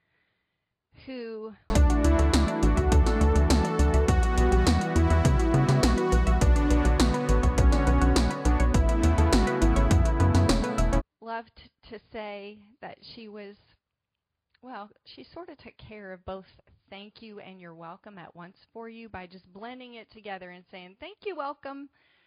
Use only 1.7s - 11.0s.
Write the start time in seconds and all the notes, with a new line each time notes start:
1.75 D2 E3 A3 D4 F#4, kick, closed hi-hat
1.90 F#4, closed hi-hat
2.04 D2 D4 E4, closed hi-hat
2.19 D2 A4, closed hi-hat
2.34 D2 D4, snare, closed hi-hat
2.48 D5, closed hi-hat
2.63 A1 D4 F#4, closed hi-hat
2.77 D2 E5, kick, closed hi-hat
2.92 D2 D4 A4, kick, closed hi-hat
3.06 F#4, snare, closed hi-hat
3.21 D2 D4, closed hi-hat
3.35 D2 A4, closed hi-hat
3.50 D2 D4 A4, snare, closed hi-hat
3.64 D5, closed hi-hat
3.79 D2 D4, closed hi-hat
3.94 D2 E5, closed hi-hat
4.08 E2 G3 B3 F#4, kick, closed hi-hat
4.23 F#4, closed hi-hat
4.37 B1 B3 F#4, closed hi-hat
4.52 B1 G4, closed hi-hat
4.66 E2 B3, snare, closed hi-hat
4.81 B4, closed hi-hat
4.96 E2 B3 E4, closed hi-hat
5.10 E2 E5, closed hi-hat
5.25 C#3 B3, kick, closed hi-hat
5.39 F#4, closed hi-hat
5.54 C#3 B3, closed hi-hat
5.68 C#3 G4, snare, closed hi-hat
5.83 B1 B3 F#4, snare, closed hi-hat
5.98 B4, closed hi-hat
6.12 B1 B3, closed hi-hat
6.27 B1 E5, closed hi-hat
6.41 B1 D3 B3 D4 C#5, kick, closed hi-hat
6.56 D4, closed hi-hat
6.70 B1 B3, closed hi-hat
6.85 B1 F#4, closed hi-hat
6.99 B1 B3, snare, closed hi-hat
7.14 B4, closed hi-hat
7.29 A1 B3, closed hi-hat
7.43 B1 C#5, kick, closed hi-hat
7.58 B1 B3 C#4, kick, closed hi-hat
7.72 D4, snare, closed hi-hat
7.87 B1 B3, closed hi-hat
8.01 B1 F#4, closed hi-hat
8.16 B1 B3, snare, closed hi-hat
8.30 B4, closed hi-hat
8.45 B1 B3 D4, closed hi-hat
8.60 B1 C#5, closed hi-hat
8.74 A1 C#3 A3 B3 E4, kick, closed hi-hat
8.89 E4, closed hi-hat
9.03 E2 B3, closed hi-hat
9.18 E2 A4, closed hi-hat
9.32 A1 B3 F#4, snare, closed hi-hat
9.47 B4, closed hi-hat
9.61 A1 B3 E4, closed hi-hat
9.76 A1 C#5, closed hi-hat
9.91 F#2 B3, kick, closed hi-hat
10.05 E4, closed hi-hat
10.20 F#2 B3, closed hi-hat
10.34 F#2 B3, snare, closed hi-hat
10.49 E1 C#4, snare, closed hi-hat
10.64 B3, closed hi-hat
10.78 E1 E5, closed hi-hat
10.93 E1 C#4, closed hi-hat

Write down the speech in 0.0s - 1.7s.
who